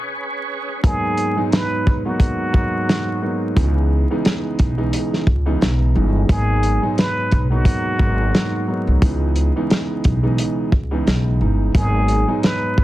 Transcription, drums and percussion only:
0.84 kick loud
0.84 closed hi-hat loud
1.17 closed hi-hat medium
1.52 snare loud
1.52 closed hi-hat medium
1.87 kick medium
2.20 kick loud
2.20 closed hi-hat medium
2.54 kick loud
2.89 snare loud
2.89 closed hi-hat medium
3.57 kick loud
3.57 closed hi-hat loud
4.25 snare loud
4.25 closed hi-hat medium
4.59 kick medium
4.59 closed hi-hat medium
4.93 closed hi-hat medium
5.14 snare soft
5.27 kick medium
5.62 snare loud
5.62 closed hi-hat medium
6.29 kick loud
6.29 closed hi-hat loud
6.63 closed hi-hat medium
6.98 snare loud
6.98 closed hi-hat medium
7.31 kick medium
7.31 closed hi-hat medium
7.65 kick loud
7.65 closed hi-hat medium
7.99 kick medium
8.35 snare loud
8.35 closed hi-hat medium
9.02 kick loud
9.02 closed hi-hat loud
9.36 closed hi-hat medium
9.70 snare loud
9.70 closed hi-hat medium
10.04 kick medium
10.04 closed hi-hat medium
10.38 closed hi-hat medium
10.72 kick loud
11.07 snare loud
11.07 closed hi-hat medium
11.75 kick loud
11.75 closed hi-hat loud
12.08 closed hi-hat medium
12.43 snare loud
12.43 closed hi-hat medium
12.78 kick medium

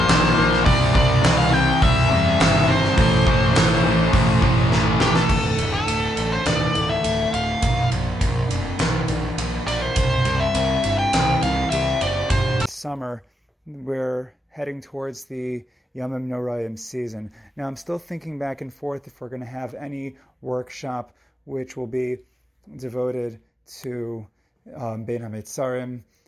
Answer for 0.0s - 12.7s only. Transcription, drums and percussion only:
0.09 snare loud
0.09 open hi-hat medium
0.53 snare soft
0.66 kick loud
0.66 open hi-hat medium
0.95 kick loud
1.24 snare loud
1.24 open hi-hat medium
1.82 kick loud
1.82 open hi-hat medium
2.40 snare loud
2.40 open hi-hat medium
2.85 snare soft
2.98 kick loud
2.98 open hi-hat medium
3.27 kick loud
3.55 snare loud
3.55 open hi-hat medium
4.13 kick loud
4.13 open hi-hat medium
4.42 kick medium
4.72 snare medium
5.00 snare loud
5.15 snare medium
5.29 kick loud
5.29 crash loud
5.58 ride medium
5.88 ride medium
6.17 ride medium
6.46 snare loud
6.46 ride medium
6.75 ride medium
7.04 ride medium
7.34 ride medium
7.62 kick loud
7.62 ride medium
7.92 ride medium
8.21 kick medium
8.21 ride medium
8.51 ride medium
8.79 snare medium
8.79 ride medium
9.08 ride medium
9.38 ride medium
9.68 snare soft
9.68 ride medium
9.96 kick loud
9.96 ride medium
10.25 ride medium
10.55 ride medium
10.84 ride medium
11.13 snare medium
11.13 ride medium
11.43 snare soft
11.43 ride medium
11.72 ride medium
12.01 ride medium
12.30 kick loud
12.30 ride medium
12.60 ride medium

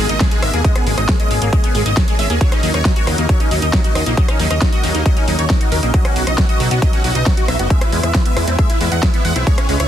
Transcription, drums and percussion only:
0.09 closed hi-hat medium
0.20 kick loud
0.20 snare loud
0.20 closed hi-hat medium
0.31 closed hi-hat medium
0.42 cross-stick medium
0.42 open hi-hat loud
0.53 closed hi-hat medium
0.64 kick loud
0.64 closed hi-hat medium
0.76 cross-stick medium
0.76 closed hi-hat medium
0.87 open hi-hat loud
0.98 cross-stick medium
0.98 closed hi-hat medium
1.09 kick loud
1.09 snare loud
1.09 closed hi-hat medium
1.20 closed hi-hat medium
1.31 open hi-hat medium
1.42 closed hi-hat medium
1.53 kick loud
1.53 closed hi-hat medium
1.64 closed hi-hat medium
1.75 open hi-hat loud
1.86 closed hi-hat medium
1.97 kick loud
1.97 snare loud
1.97 closed hi-hat medium
2.08 closed hi-hat medium
2.19 open hi-hat loud
2.30 closed hi-hat medium
2.41 kick loud
2.41 closed hi-hat medium
2.52 cross-stick medium
2.52 closed hi-hat medium
2.63 open hi-hat loud
2.74 cross-stick medium
2.74 closed hi-hat medium
2.85 kick loud
2.85 snare loud
2.85 closed hi-hat medium
2.96 closed hi-hat medium
3.07 cross-stick medium
3.07 open hi-hat loud
3.18 closed hi-hat medium
3.29 kick loud
3.29 closed hi-hat medium
3.40 closed hi-hat medium
3.51 open hi-hat loud
3.62 closed hi-hat medium
3.73 kick loud
3.73 snare loud
3.73 closed hi-hat medium
3.84 closed hi-hat medium
3.95 cross-stick medium
3.95 open hi-hat loud
4.06 closed hi-hat medium
4.17 kick loud
4.17 closed hi-hat medium
4.28 cross-stick medium
4.28 closed hi-hat medium
4.39 open hi-hat loud
4.51 cross-stick medium
4.51 closed hi-hat medium
4.61 kick loud
4.61 snare loud
4.61 closed hi-hat medium
4.73 closed hi-hat medium
4.84 open hi-hat medium
4.95 closed hi-hat medium
5.06 kick loud
5.06 closed hi-hat medium
5.17 closed hi-hat medium
5.28 open hi-hat loud
5.39 closed hi-hat medium
5.50 kick loud
5.50 snare loud
5.50 closed hi-hat medium
5.61 closed hi-hat medium
5.72 open hi-hat loud
5.83 closed hi-hat medium
5.94 kick loud
5.94 closed hi-hat medium
6.05 cross-stick medium
6.05 closed hi-hat medium
6.16 open hi-hat loud
6.27 cross-stick medium
6.27 closed hi-hat medium
6.38 kick loud
6.38 snare loud
6.38 closed hi-hat medium
6.49 closed hi-hat medium
6.60 open hi-hat medium
6.71 closed hi-hat medium
6.82 kick loud
6.82 closed hi-hat medium
6.93 closed hi-hat medium
7.04 open hi-hat loud
7.15 closed hi-hat medium
7.26 kick loud
7.26 snare loud
7.26 closed hi-hat medium
7.37 closed hi-hat medium
7.48 cross-stick medium
7.48 open hi-hat loud
7.59 closed hi-hat medium
7.70 kick loud
7.70 closed hi-hat medium
7.81 cross-stick medium
7.81 closed hi-hat medium
7.92 open hi-hat loud
8.03 cross-stick medium
8.03 closed hi-hat medium
8.14 kick loud
8.14 snare loud
8.14 closed hi-hat medium
8.26 closed hi-hat medium
8.37 cross-stick medium
8.37 open hi-hat medium
8.48 closed hi-hat medium
8.59 kick loud
8.59 closed hi-hat medium
8.70 closed hi-hat medium
8.81 open hi-hat loud
8.92 closed hi-hat medium
9.03 kick loud
9.03 snare loud
9.03 closed hi-hat medium
9.14 closed hi-hat medium
9.25 open hi-hat medium
9.36 closed hi-hat medium
9.47 kick loud
9.47 closed hi-hat medium
9.58 cross-stick medium
9.58 closed hi-hat medium
9.69 open hi-hat loud
9.80 cross-stick medium
9.80 closed hi-hat medium

